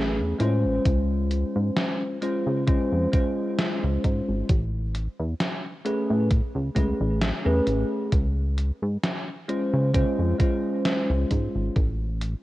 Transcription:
0.00 0.21 A1 medium
0.00 0.35 A3 medium
0.00 0.35 C#4 medium
0.00 0.35 G#4 medium
0.00 0.36 B4 medium
0.19 0.34 E2 medium
0.39 0.66 A2 loud
0.39 2.16 G#3 medium
0.39 2.17 C#4 medium
0.39 2.17 F4 medium
0.39 2.18 C5 medium
0.39 closed hi-hat medium
0.65 0.80 A1 medium
0.86 1.44 C#2 loud
0.86 kick loud
0.86 closed hi-hat medium
1.31 closed hi-hat medium
1.56 1.71 G#2 loud
1.76 snare loud
1.76 closed hi-hat medium
2.21 2.62 G#3 medium
2.21 2.62 C#4 medium
2.21 2.63 F4 medium
2.21 2.63 C5 medium
2.21 closed hi-hat medium
2.47 2.78 C#3 medium
2.67 3.08 G#3 medium
2.67 3.08 C#4 medium
2.67 3.08 F4 medium
2.67 3.08 C5 medium
2.67 kick loud
2.67 closed hi-hat medium
2.92 3.07 F2 medium
3.11 4.46 G#3 medium
3.11 4.46 C#4 medium
3.11 4.47 F4 medium
3.11 4.48 C5 medium
3.11 kick loud
3.11 closed hi-hat medium
3.58 snare loud
3.58 closed hi-hat medium
3.83 3.98 C#2 medium
4.04 4.21 G#2 medium
4.04 kick medium
4.04 closed hi-hat medium
4.28 4.43 G#1 medium
4.49 5.08 A1 loud
4.49 kick loud
4.49 closed hi-hat medium
4.95 closed hi-hat medium
5.19 5.34 E2 loud
5.40 snare loud
5.40 closed hi-hat medium
5.85 6.27 A3 medium
5.85 6.28 C#4 medium
5.85 6.28 G#4 medium
5.85 6.28 B4 loud
5.85 closed hi-hat medium
6.10 6.42 A2 medium
6.31 kick loud
6.31 closed hi-hat medium
6.55 6.70 C#2 loud
6.75 6.94 C#2 medium
6.75 7.18 A3 medium
6.75 7.18 C#4 medium
6.75 7.19 G#4 medium
6.75 7.19 B4 medium
6.75 kick medium
6.75 closed hi-hat medium
7.01 7.32 A1 loud
7.22 snare loud
7.22 closed hi-hat medium
7.45 7.61 E2 medium
7.45 8.10 A3 medium
7.45 8.10 C#4 medium
7.45 8.10 G#4 medium
7.45 8.11 B4 loud
7.67 7.85 A1 medium
7.67 closed hi-hat medium
8.12 8.71 C#2 loud
8.12 kick loud
8.12 closed hi-hat medium
8.58 closed hi-hat medium
8.82 8.98 G#2 loud
9.04 snare loud
9.04 closed hi-hat medium
9.48 9.89 G#3 medium
9.48 9.89 C#4 medium
9.48 9.90 F4 medium
9.48 9.90 C5 medium
9.48 closed hi-hat medium
9.73 10.05 C#3 medium
9.94 10.35 G#3 medium
9.94 10.35 C#4 medium
9.94 10.35 F4 medium
9.94 10.35 C5 medium
9.94 kick loud
9.94 closed hi-hat medium
10.19 10.34 F2 medium
10.38 11.73 G#3 medium
10.38 11.74 C#4 medium
10.38 11.74 F4 medium
10.38 11.75 C5 medium
10.38 kick loud
10.38 closed hi-hat medium
10.85 snare loud
10.85 closed hi-hat medium
11.10 11.25 C#2 loud
11.31 11.48 G#2 medium
11.31 kick medium
11.31 closed hi-hat medium
11.55 11.70 G#1 medium
11.76 12.35 A1 loud
11.76 kick loud
11.76 closed hi-hat medium
12.22 closed hi-hat medium

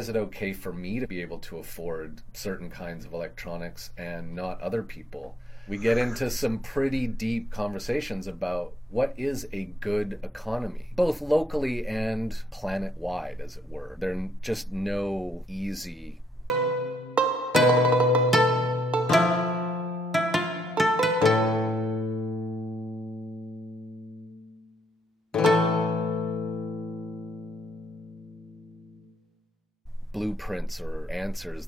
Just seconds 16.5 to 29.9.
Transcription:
16.50 17.16 C3 medium
16.50 17.13 B4 medium
16.50 17.56 B4 medium
17.17 17.53 C5 loud
17.55 19.10 B2 medium
17.55 17.61 B4 medium
17.55 19.34 B4 loud
17.62 17.68 B4 medium
17.69 17.76 B4 medium
17.77 17.84 B4 medium
17.85 17.91 B4 medium
17.92 17.99 B4 medium
18.00 18.06 B4 medium
18.15 18.32 B4 medium
18.33 20.23 A4 loud
18.33 18.70 A4 medium
18.70 18.88 F4 medium
18.94 19.11 A4 medium
19.09 21.68 F3 medium
19.09 19.36 E4 medium
19.09 20.31 F4 medium
19.36 20.20 F4 medium
20.14 20.40 E4 medium
20.34 22.53 F4 medium
20.34 20.75 F4 medium
20.77 20.98 A4 medium
20.77 21.25 A4 medium
20.99 21.21 B4 medium
20.99 22.80 B4 medium
21.21 24.23 A2 medium
21.21 24.19 A4 medium
21.25 24.21 A4 medium
25.34 28.96 A2 soft
25.38 29.00 E3 soft
25.44 29.06 A3 medium
25.44 29.03 A4 medium
25.44 29.04 A4 medium

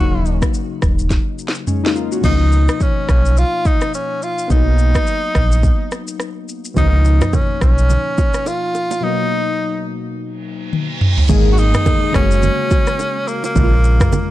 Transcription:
0.00 0.42 D#1 loud
0.00 2.19 C#3 medium
0.00 2.23 F#3 medium
0.00 1.64 A#3 medium
0.00 1.65 D#4 medium
0.00 0.39 F#4 loud
0.26 shaker medium
0.42 kick medium
0.42 cross-stick loud
0.42 shaker medium
0.54 shaker medium
0.82 1.18 D#1 loud
0.82 kick loud
0.82 cross-stick loud
0.82 shaker medium
0.99 shaker medium
1.11 kick medium
1.11 snare medium
1.11 shaker medium
1.39 shaker medium
1.48 snare medium
1.55 shaker medium
1.67 1.83 G#3 medium
1.67 1.83 C#4 medium
1.67 mid tom medium
1.67 shaker medium
1.84 1.95 A#3 medium
1.84 1.95 D#4 medium
1.84 snare medium
1.96 2.11 A#3 medium
1.96 2.11 F4 medium
1.96 shaker medium
2.12 2.39 C#4 medium
2.12 2.39 F#4 medium
2.12 shaker medium
2.21 2.68 C#2 loud
2.21 4.45 B2 medium
2.21 4.46 F3 medium
2.21 4.47 A#3 medium
2.21 2.83 D#4 loud
2.21 kick loud
2.21 crash medium
2.21 shaker medium
2.26 4.47 D#4 medium
2.52 shaker medium
2.69 cross-stick loud
2.69 shaker medium
2.80 3.09 C#4 medium
2.80 kick medium
2.80 shaker medium
3.09 3.44 B1 medium
3.09 3.39 C#4 medium
3.09 kick loud
3.09 cross-stick loud
3.09 shaker medium
3.25 shaker medium
3.37 3.68 F4 loud
3.37 shaker medium
3.65 3.94 D#4 loud
3.65 kick loud
3.65 shaker medium
3.81 cross-stick medium
3.81 shaker medium
3.94 4.24 C#4 medium
3.94 shaker medium
4.22 4.50 F4 loud
4.22 shaker soft
4.38 shaker medium
4.48 4.95 B1 loud
4.48 6.72 F#3 medium
4.48 6.73 A#3 medium
4.48 6.71 B3 medium
4.48 6.16 D#4 loud
4.48 kick loud
4.48 shaker medium
4.53 6.74 D#4 medium
4.79 shaker medium
4.95 kick medium
4.95 cross-stick loud
4.95 shaker medium
5.07 shaker medium
5.35 5.70 A#1 medium
5.35 kick loud
5.35 cross-stick loud
5.35 shaker medium
5.52 shaker medium
5.63 kick medium
5.63 shaker medium
5.92 cross-stick medium
5.92 shaker medium
6.08 shaker medium
6.20 cross-stick medium
6.20 shaker medium
6.49 shaker medium
6.65 shaker medium
6.74 7.21 C#2 loud
6.74 8.98 B2 medium
6.74 8.99 F3 medium
6.74 8.99 A#3 medium
6.74 7.36 D#4 loud
6.74 kick loud
6.74 low conga medium
6.74 shaker medium
6.79 9.00 D#4 medium
7.05 low bongo medium
7.05 shaker medium
7.21 cross-stick loud
7.21 mid tom medium
7.21 low bongo medium
7.21 shaker medium
7.33 7.62 C#4 medium
7.33 kick medium
7.33 high bongo medium
7.33 low conga medium
7.33 shaker medium
7.61 7.97 B1 medium
7.61 8.49 C#4 loud
7.61 kick loud
7.61 cross-stick loud
7.61 shaker medium
7.78 shaker medium
7.90 low conga medium
7.90 shaker medium
8.18 kick loud
8.18 low bongo medium
8.18 shaker medium
8.34 cross-stick medium
8.34 shaker medium
8.46 9.05 F4 loud
8.46 high bongo medium
8.46 shaker medium
8.75 high bongo medium
8.75 shaker medium
8.91 low bongo medium
8.91 shaker medium
9.01 11.24 B2 medium
9.01 11.25 F#3 medium
9.01 11.26 A#3 medium
9.01 9.88 D#4 loud
9.06 11.27 D#4 medium
10.16 reverse cymbal medium
10.73 high tom medium
11.01 mid tom medium
11.18 floor tom medium
11.28 11.74 G#1 loud
11.28 12.14 D#3 medium
11.28 12.12 G#3 medium
11.28 12.14 A#3 medium
11.28 12.15 G#4 medium
11.28 kick loud
11.28 crash loud
11.28 downlifter medium
11.28 low conga medium
11.28 shaker medium
11.53 11.60 F#4 medium
11.58 12.15 D#4 loud
11.58 shaker medium
11.74 cross-stick loud
11.74 mid tom medium
11.74 shaker medium
11.86 kick medium
11.86 high bongo medium
11.86 low conga medium
11.86 shaker medium
12.12 12.50 F#1 loud
12.12 13.52 C#3 medium
12.12 13.53 G#3 medium
12.12 13.54 A#3 medium
12.12 13.30 C#4 loud
12.12 kick loud
12.12 cross-stick loud
12.12 shaker medium
12.17 13.54 F#4 medium
12.31 shaker medium
12.43 low conga medium
12.43 shaker medium
12.71 kick loud
12.71 low bongo medium
12.71 shaker medium
12.87 cross-stick medium
12.87 shaker medium
12.99 high bongo medium
12.99 shaker medium
13.28 13.44 A#3 medium
13.28 shaker medium
13.44 14.31 A#3 medium
13.44 low bongo medium
13.44 shaker medium
13.55 14.00 A#1 loud
13.55 14.31 C#3 medium
13.55 14.31 G#3 medium
13.55 14.31 A#3 medium
13.55 13.64 E4 medium
13.55 kick loud
13.55 low conga medium
13.55 shaker medium
13.64 14.31 F4 medium
13.84 shaker medium
14.00 kick loud
14.00 cross-stick loud
14.00 mid tom medium
14.00 shaker medium
14.12 high bongo medium
14.12 low conga medium
14.12 shaker medium

